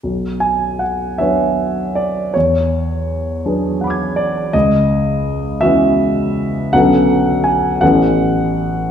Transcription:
<<
  \new Staff \with { instrumentName = "Grand piano" } { \time 6/8 \key b \dorian \tempo 4. = 55 << { r2. | r2 <fis'' b'' d''' gis'''>4 | r2. | r2. | } \\ { r8 gis''8 fis''8 e''4 d''8 | cis''2~ cis''8 d''8 | dis''4. e''4. | fis''4 gis''8 fis''4 r8 | } >> }
  \new Staff \with { instrumentName = "Grand piano" } { \time 6/8 \key b \dorian b,,4. <fis b d' cis''>4. | e,4. <fis b d' gis'>4. | cis,4. <e b cis' fis'>4. | <b,, d b cis' a'>4. <a,, e b cis' a'>4. | }
>>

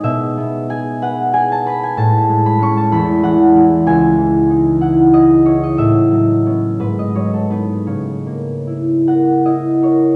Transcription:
<<
  \new Staff \with { instrumentName = "Harp" } { \time 6/8 \key cis \minor \tempo 4. = 62 <dis'' e'' gis''>4 gis''8 fis''8 gis''16 a''16 b''16 gis''16 | a''8. b''16 cis'''16 a''16 b''8 fis''4 | gis''4. fis''8 dis''8 cis''16 dis''16 | e''4. b'16 dis''16 cis''16 a'16 b'8 |
cis''4. fis''8 dis''8 cis''8 | }
  \new Staff \with { instrumentName = "Harp" } { \time 6/8 \key cis \minor <b, gis dis' gis'>8 b8 gis'8 b'8 gis'8 b'8 | a,8 gis8 <gis cis'>8 e,8 e8 <gis e'>8 | cis,8 e8 dis'8 e'8 gis'8 e'8 | a,8 fis8 <b cis'>8 gis,8 fis8 <b dis'>8 |
cis8 ais8 e'8 ais'8 e'8 ais'8 | }
>>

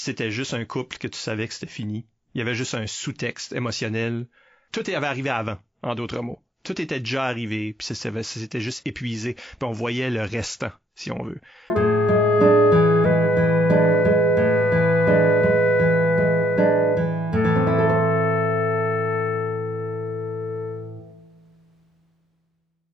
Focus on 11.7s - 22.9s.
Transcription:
<<
  \new Staff \with { instrumentName = "Clarinet" } { \time 4/4 \key a \minor \tempo 4 = 43 gis'4 b'2. | a'1 | }
  \new Staff \with { instrumentName = "Nylon-string guitar" } { \clef bass \time 4/4 \key a \minor a,16 gis16 <gis d'>16 e16 gis16 e16 <gis d'>16 gis16 a,16 e16 <gis d'>16 gis16 e16 gis16 <gis d'>16 e16 | <a, e c' e' a' c''>1 | }
>>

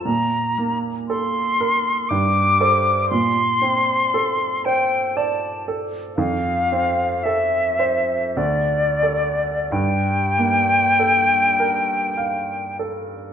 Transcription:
<<
  \new Staff \with { instrumentName = "Flute" } { \time 3/4 \key g \dorian \tempo 4 = 58 bes''8. r16 c'''4 d'''4 | c'''4. g''8 a''8 r8 | f''4 e''4 d''4 | g''2~ g''8 r8 | }
  \new Staff \with { instrumentName = "Grand piano" } { \time 3/4 \key g \dorian bes,8 bes8 a'8 bes'8 g,8 <a' c''>8 | bes,8 c'8 a'8 c''8 d''8 a'8 | f,8 c'8 a'8 c''8 d,8 <a' d''>8 | g,8 bes8 a'8 bes'8 f''8 a'8 | }
>>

